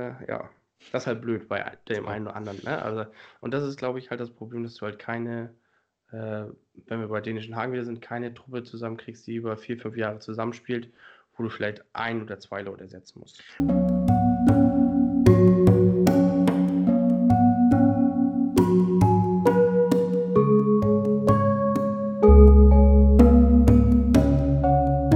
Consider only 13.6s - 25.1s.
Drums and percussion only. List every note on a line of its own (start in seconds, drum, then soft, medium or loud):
13.89 kendang slap soft
14.08 kendang slap soft
14.08 kendang low medium
14.48 kendang slap soft
14.48 kendang high medium
14.48 kendang low medium
15.26 kendang high medium
15.26 kendang low medium
15.47 kendang slap soft
15.67 kendang high medium
15.67 kendang low medium
16.07 kendang slap soft
16.07 kendang high medium
16.48 kendang high medium
16.68 kendang slap soft
17.10 kendang slap soft
17.30 kendang slap soft
17.30 kendang low medium
17.72 kendang slap soft
17.72 kendang low soft
18.58 kendang high soft
18.58 kendang low medium
18.80 kendang slap soft
19.01 kendang slap soft
19.01 kendang high soft
19.01 kendang low medium
19.24 kendang slap soft
19.47 kendang slap soft
19.47 kendang high medium
19.92 kendang high medium
20.13 kendang slap soft
20.59 kendang slap soft
20.82 kendang slap soft
20.82 kendang low soft
21.05 kendang slap soft
21.28 kendang slap soft
21.28 kendang high soft
21.28 kendang low medium
21.76 kendang slap soft
21.76 kendang high soft
22.48 kendang slap soft
23.19 kendang high medium
23.68 kendang high medium
23.68 kendang low medium
23.92 kendang slap soft
24.15 kendang high medium
24.15 kendang low medium
24.39 kendang slap soft
24.87 kendang slap soft
25.12 kendang high medium
25.12 kendang low medium